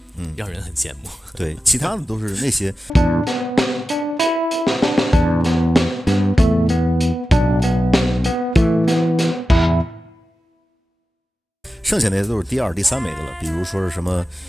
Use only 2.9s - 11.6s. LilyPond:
<<
  \new Staff \with { instrumentName = "Tine electric piano" } { \time 7/8 \key e \minor \tempo 4 = 96 d'8 b4 d'8 e'4 d'8 | d'8 b4 b8 a8 b4 | d'8 b4 b8 a8 b4 | e'8 r2. | }
  \new Staff \with { instrumentName = "Fretless electric bass" } { \clef bass \time 7/8 \key e \minor e,8 r2. | e,4. g,8 e,4. | b,,2 e4. | e,8 r2. | }
  \new DrumStaff \with { instrumentName = "Drums" } \drummode { \time 7/8 <hh bd>8 <hh sn>8 <hh sn>8 hh8 hh8 hh16 sn16 sn16 sn16 | <hh bd>8 <hh sn>8 <hh sn>8 <hh sn>8 <hh bd>8 hh8 hh8 | <hh bd>8 hh8 <hh sn>8 hh8 <hh bd>8 <hh sn>8 <hh sn>8 | <cymc bd>4 r4 r4. | }
>>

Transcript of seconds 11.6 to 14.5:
剩下那些都是第二、第三美的了。比如说是什么